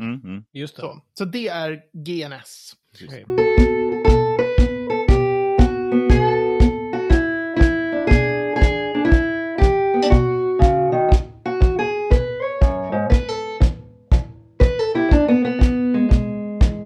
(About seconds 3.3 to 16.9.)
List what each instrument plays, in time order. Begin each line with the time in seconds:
Already playing: steel-string acoustic guitar B2 F#4
3.38 steel-string acoustic guitar A4
3.57 steel-string acoustic guitar B3, kick
3.92 steel-string acoustic guitar A4
4.05 steel-string acoustic guitar A4, kick
4.09 steel-string acoustic guitar B2
4.39 steel-string acoustic guitar B4
4.58 steel-string acoustic guitar B3, kick
4.90 steel-string acoustic guitar A4
5.08 steel-string acoustic guitar B2 G4, kick
5.58 steel-string acoustic guitar B3 F#4, kick
5.92 steel-string acoustic guitar B3
6.10 steel-string acoustic guitar B2 G#4, kick
6.23 steel-string acoustic guitar A4
6.60 steel-string acoustic guitar B3, kick
6.93 steel-string acoustic guitar F#4
7.10 steel-string acoustic guitar E2 E4, kick
7.56 steel-string acoustic guitar E3 E4
7.61 kick
7.92 steel-string acoustic guitar D4
8.07 steel-string acoustic guitar B2 G#4, kick
8.56 steel-string acoustic guitar G#4
8.61 steel-string acoustic guitar E3, kick
8.95 steel-string acoustic guitar D4
9.05 steel-string acoustic guitar E4
9.11 steel-string acoustic guitar E2, kick
9.58 steel-string acoustic guitar E3 G4, kick
9.94 steel-string acoustic guitar B3
10.02 steel-string acoustic guitar D4
10.10 steel-string acoustic guitar B2 F#4, kick
10.59 steel-string acoustic guitar C#3, kick
10.92 steel-string acoustic guitar D#3
11.09 steel-string acoustic guitar E2, kick
11.46 steel-string acoustic guitar F#4
11.60 steel-string acoustic guitar E3, kick
11.79 steel-string acoustic guitar G#4
12.10 steel-string acoustic guitar B2 B4, kick
12.42 steel-string acoustic guitar C#5
12.61 steel-string acoustic guitar F#2, kick
12.92 steel-string acoustic guitar G#2
13.10 steel-string acoustic guitar A2 B4, kick
13.28 steel-string acoustic guitar A4
13.60 steel-string acoustic guitar E3, kick
14.12 steel-string acoustic guitar E3, kick
14.60 steel-string acoustic guitar E3 B4, kick
14.79 steel-string acoustic guitar A4
14.94 steel-string acoustic guitar E4 G4
15.09 steel-string acoustic guitar E2 D4, kick
15.28 steel-string acoustic guitar B3
15.45 steel-string acoustic guitar B3
15.59 steel-string acoustic guitar E3, kick
15.94 steel-string acoustic guitar G#3
16.09 steel-string acoustic guitar B2, kick
16.61 steel-string acoustic guitar E3, kick